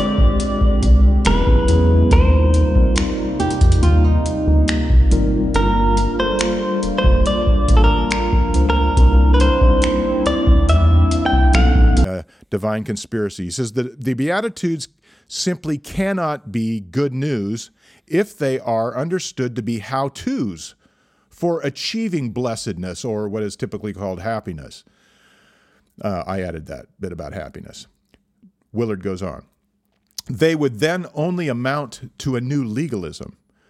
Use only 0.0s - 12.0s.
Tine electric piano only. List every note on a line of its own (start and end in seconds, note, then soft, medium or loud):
0.00 1.27 G#3 medium
0.00 1.27 C4 medium
0.00 1.27 D4 medium
0.00 1.27 F4 medium
0.00 1.28 G4 medium
1.25 1.60 F#3 medium
1.25 1.60 B3 medium
1.25 1.60 C#4 medium
1.25 1.60 E4 medium
1.25 1.60 G#4 medium
1.68 1.95 F#3 medium
1.68 1.95 B3 medium
1.68 1.96 C#4 medium
1.68 1.96 E4 medium
1.68 1.96 G#4 medium
2.11 2.52 G3 medium
2.11 2.52 C4 medium
2.11 2.52 D#4 medium
2.11 2.52 F4 medium
2.11 2.52 A#4 medium
2.75 3.84 G3 medium
2.75 3.84 C4 medium
2.75 3.84 D#4 medium
2.75 3.84 F4 medium
2.75 3.84 A#4 medium
5.11 5.38 G3 medium
5.11 5.38 C4 medium
5.11 5.38 D#4 medium
5.11 5.39 F4 medium
5.11 5.39 A#4 medium
5.54 5.95 G3 medium
5.54 5.95 A#3 medium
5.54 5.95 D4 medium
5.54 5.95 F4 medium
5.54 5.95 A#4 medium
6.18 7.26 G3 medium
6.18 7.27 A#3 medium
6.18 7.27 D4 medium
6.18 7.27 F4 medium
6.18 7.27 A4 medium
8.54 8.81 G3 medium
8.54 8.81 A#3 medium
8.54 8.81 D4 medium
8.54 8.82 F4 medium
8.54 8.82 C5 medium
8.97 9.37 G3 medium
8.97 9.38 C4 medium
8.97 9.38 D4 medium
8.97 9.38 E4 medium
8.97 9.38 A#4 medium
9.61 10.69 G3 medium
9.61 10.70 C4 medium
9.61 10.70 D4 medium
9.61 9.68 D#4 medium
9.61 10.70 C5 medium
9.69 10.73 E4 medium
11.54 11.88 F#3 medium
11.54 11.88 B3 medium
11.54 11.89 C#4 medium
11.54 11.89 D#4 medium
11.54 11.89 A4 medium
11.97 12.04 F#3 medium
11.97 12.04 B3 medium
11.97 12.04 C#4 medium
11.97 12.04 D#4 medium
11.97 12.04 A4 medium